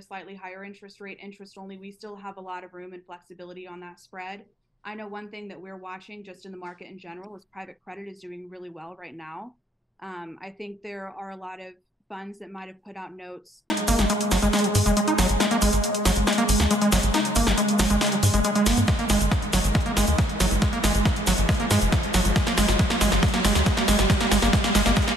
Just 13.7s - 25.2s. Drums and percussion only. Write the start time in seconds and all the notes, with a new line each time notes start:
13.77 closed hi-hat
13.88 open hi-hat, shaker
13.98 snare, closed hi-hat, shaker
14.09 closed hi-hat, shaker
14.21 closed hi-hat
14.31 snare, open hi-hat, shaker
14.42 closed hi-hat, shaker
14.53 snare, open hi-hat, shaker
14.59 closed hi-hat
14.64 closed hi-hat
14.75 open hi-hat, shaker
14.86 closed hi-hat, shaker
14.97 closed hi-hat, shaker
15.08 closed hi-hat
15.18 snare, open hi-hat, shaker
15.29 closed hi-hat, shaker
15.40 snare, closed hi-hat, shaker
15.51 closed hi-hat
15.62 open hi-hat, shaker
15.72 closed hi-hat, shaker
15.83 closed hi-hat, shaker
15.95 closed hi-hat
16.05 snare, open hi-hat, shaker
16.15 closed hi-hat, shaker
16.27 snare, closed hi-hat, shaker
16.33 closed hi-hat
16.38 closed hi-hat
16.49 open hi-hat, shaker
16.60 snare, closed hi-hat, shaker
16.71 closed hi-hat, shaker
16.82 closed hi-hat
16.92 snare, open hi-hat, shaker
17.03 closed hi-hat, shaker
17.14 snare, closed hi-hat, shaker
17.25 closed hi-hat
17.36 open hi-hat, shaker
17.47 snare, closed hi-hat, shaker
17.57 closed hi-hat, shaker
17.68 closed hi-hat
17.79 snare, open hi-hat, shaker
17.90 closed hi-hat, shaker
18.01 snare, open hi-hat, shaker
18.07 closed hi-hat
18.12 closed hi-hat
18.23 open hi-hat, shaker
18.34 closed hi-hat, shaker
18.44 closed hi-hat, shaker
18.55 closed hi-hat
18.66 snare, open hi-hat, shaker
18.77 closed hi-hat, shaker
18.87 kick, snare, closed hi-hat, shaker
18.99 closed hi-hat
19.09 snare, open hi-hat, shaker
19.21 closed hi-hat, shaker
19.32 kick, snare, closed hi-hat, shaker
19.42 closed hi-hat
19.53 snare, open hi-hat, shaker
19.64 closed hi-hat, shaker
19.75 kick, snare, closed hi-hat, shaker
19.80 closed hi-hat
19.86 closed hi-hat
19.97 snare, open hi-hat, shaker
20.07 closed hi-hat, shaker
20.18 kick, snare, closed hi-hat, shaker
20.29 closed hi-hat
20.40 snare, open hi-hat, shaker
20.51 closed hi-hat, shaker
20.62 kick, snare, closed hi-hat, shaker
20.73 closed hi-hat
20.84 snare, open hi-hat, shaker
20.95 closed hi-hat, shaker
21.05 kick, snare, closed hi-hat, shaker
21.16 closed hi-hat
21.27 snare, open hi-hat, shaker
21.38 closed hi-hat, shaker
21.49 kick, snare, open hi-hat, shaker
21.54 closed hi-hat
21.60 closed hi-hat
21.71 snare, open hi-hat, shaker
21.81 closed hi-hat, shaker
21.92 kick, snare, closed hi-hat, shaker
22.03 closed hi-hat
22.14 snare, open hi-hat, shaker
22.25 closed hi-hat, shaker
22.36 kick, snare, closed hi-hat, shaker
22.47 snare, closed hi-hat
22.58 snare, open hi-hat, shaker
22.68 snare, closed hi-hat, shaker
22.79 kick, snare, closed hi-hat, shaker
22.90 snare, closed hi-hat
23.01 snare, open hi-hat, shaker
23.12 snare, closed hi-hat, shaker
23.23 kick, snare, closed hi-hat, shaker
23.28 closed hi-hat
23.34 snare, closed hi-hat
23.45 snare, open hi-hat, shaker
23.55 snare, closed hi-hat, shaker
23.66 kick, snare, closed hi-hat, shaker
23.77 snare, closed hi-hat
23.88 snare, open hi-hat, shaker
23.99 snare, closed hi-hat, shaker
24.10 kick, snare, closed hi-hat, shaker
24.21 snare, closed hi-hat
24.32 snare, open hi-hat, shaker
24.42 snare, closed hi-hat, shaker
24.53 kick, snare, closed hi-hat, shaker
24.64 snare, closed hi-hat
24.75 snare, open hi-hat, shaker
24.86 snare, closed hi-hat, shaker
24.96 kick, snare, open hi-hat, shaker
25.02 closed hi-hat
25.08 snare, closed hi-hat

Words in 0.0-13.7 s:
slightly higher interest rate, interest only, we still have a lot of room and flexibility on that spread. I know one thing that we're watching just in the market in general is private credit is doing really well right now. Um, I think there are a lot of funds that might have put out notes